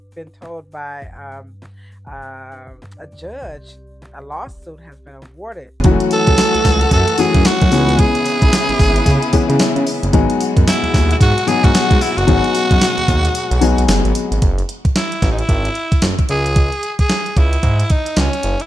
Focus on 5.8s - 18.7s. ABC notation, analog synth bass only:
X:1
M:4/4
L:1/16
Q:"Swing 16ths" 1/4=112
K:C#m
V:1 name="Analog synth bass" clef=bass
F,,, z2 C,, z C,, C,,2 F,, z F,, F,, z F,, C,,2- | C,, z2 B,,, z G,,, G,,,2 C, z C, C, z C, z F,,, | G,,, z2 F,, z D,, D,,2 G,, z G,, G,, z G,, z F,,, | G,,, z2 F,, z D,, D,,2 z B,,, B,,, B,,, F,,, G,,, z G,,, |
F,,,2 z A,,, z2 A,,,2 G,,,2 z2 F,,, z C,,2- | C,,2 z C,, z2 C,,2 G,,2 z2 C,, z F,,, z |]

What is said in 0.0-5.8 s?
been told by um, uh, a judge a lawsuit has been awarded,